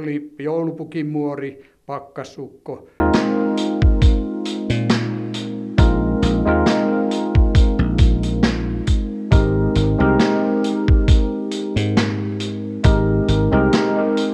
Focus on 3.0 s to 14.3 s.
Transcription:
Already playing: tine electric piano G#3 C4 D#4 F4 A#4
3.13 snare, closed hi-hat
3.57 closed hi-hat
3.82 kick
4.02 kick, closed hi-hat
4.45 closed hi-hat
4.70 slap bass A#2, closed hi-hat
4.89 snare, closed hi-hat
5.34 closed hi-hat
5.78 slap bass A#1, tine electric piano G#3 C4 D#4 F4 A#4, kick, closed hi-hat
6.22 slap bass A#1, closed hi-hat
6.46 slap bass D#2, tine electric piano G#3 C4 D#4 F4 A#4
6.66 snare, closed hi-hat
7.11 closed hi-hat
7.35 kick
7.55 kick, closed hi-hat
7.79 slap bass A#1
7.98 kick, closed hi-hat
8.23 closed hi-hat
8.43 snare, closed hi-hat
8.87 kick, closed hi-hat
9.31 slap bass G#1, tine electric piano G#3 C4 D#4 G4 A#4, kick, closed hi-hat
9.75 slap bass G#1, closed hi-hat
9.98 slap bass C2, tine electric piano G#3 C4 D#4 G4 A#4
10.19 snare, closed hi-hat
10.64 closed hi-hat
10.88 kick
11.08 kick, closed hi-hat
11.51 closed hi-hat
11.76 slap bass G#2, closed hi-hat
11.97 snare, closed hi-hat
12.40 closed hi-hat
12.84 slap bass G#1, tine electric piano G#3 C4 D#4 G4 A#4, kick, closed hi-hat
13.28 slap bass G#1, closed hi-hat
13.51 slap bass C2, tine electric piano G#3 C4 D#4 G4 A#4
13.73 snare, closed hi-hat
14.17 closed hi-hat

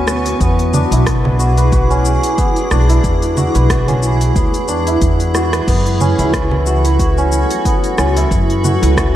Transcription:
Already playing: upright bass D2, ambient pad B3 F#4 B4, santur B3 C#4 E4 F#4 B4
0.08 cross-stick, shaker
0.26 open hi-hat, shaker
0.40 upright bass E2, santur B3, ambient pad E4 G#4 D6, kick, open hi-hat, shaker
0.59 open hi-hat
0.74 santur D4, low conga, shaker
0.91 upright bass B1, santur E4, open hi-hat, shaker
1.06 kick, cross-stick, open hi-hat, shaker
1.25 low conga
1.39 santur F#4, shaker
1.57 santur B4, open hi-hat, shaker
1.72 santur F#4, kick, open hi-hat, shaker
1.90 santur C#4, shaker
2.05 shaker
2.23 open hi-hat, shaker
2.38 santur B3, kick, open hi-hat, shaker
2.56 open hi-hat
2.71 upright bass B1, santur D4, cross-stick, shaker
2.89 santur E4, open hi-hat, shaker
3.04 upright bass E2, kick, open hi-hat, shaker
3.22 open hi-hat, shaker
3.37 santur F#4, low conga, shaker
3.55 upright bass B1, santur B4, open hi-hat, shaker
3.70 santur F#4, kick, cross-stick, open hi-hat, shaker
3.88 santur C#4, open hi-hat, low conga, shaker
4.03 shaker
4.21 open hi-hat, shaker
4.36 upright bass D2, santur B3, kick, open hi-hat, shaker
4.54 open hi-hat, shaker
4.68 upright bass E2, santur D4, shaker
4.87 santur E4, open hi-hat, shaker
5.02 upright bass E2, kick, open hi-hat, shaker
5.20 open hi-hat, shaker
5.34 santur F#4, cross-stick, shaker
5.53 santur B4, cross-stick, open hi-hat, shaker
5.67 upright bass F#2, santur B3, ambient pad F#4 A4, singing bowl B4, kick, open hi-hat, crash, shaker
5.86 open hi-hat
6.01 santur C#4, low conga, shaker
6.19 upright bass C#2, santur E4, open hi-hat, shaker
6.33 kick, cross-stick, open hi-hat, shaker
6.51 low conga
6.66 santur F#4, shaker
6.85 santur B4, open hi-hat, shaker
6.99 santur F#4, kick, open hi-hat, shaker
7.18 santur C#4, shaker
7.32 shaker
7.51 open hi-hat, shaker
7.65 santur B3, kick, open hi-hat, shaker
7.84 open hi-hat
7.98 upright bass C#2, santur C#4, cross-stick, shaker
8.16 santur E4, open hi-hat, shaker
8.31 upright bass F#2, kick, open hi-hat, shaker
8.50 open hi-hat
8.64 santur F#4, low conga, shaker
8.82 upright bass C#2, santur B4, open hi-hat, shaker
8.97 santur F#4, kick, cross-stick, open hi-hat, shaker

